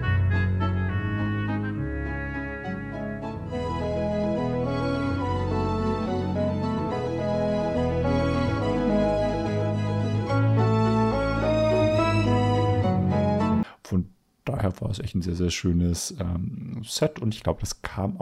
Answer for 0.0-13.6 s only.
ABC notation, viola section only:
X:1
M:6/8
L:1/16
Q:3/8=71
K:C#m
V:1 name="Viola section"
z2 C2 C2 z2 ^B,2 B,2 | z2 C2 C2 z2 C2 C2 | [K:E] [B,G] [EB] [B,G] [EB] [B,G] [EB] [B,G] [EB] [B,G] [EB] [B,G] [EB] | [B,F] [DA] [B,F] [DA] [B,F] [DA] [B,F] [DA] [B,F] [DA] [B,F] [DA] |
[B,G] [EB] [B,G] [EB] [B,G] [EB] [B,G] [EB] [B,G] [EB] [B,G] [EB] | [B,G] [EB] [B,G] [EB] [B,G] [EB] [B,G] [EB] [B,G] [EB] [B,G] [EB] | z2 F2 F2 z2 F2 F2 | z2 [EG]2 [EG]2 z2 [DA]2 [DA]2 |]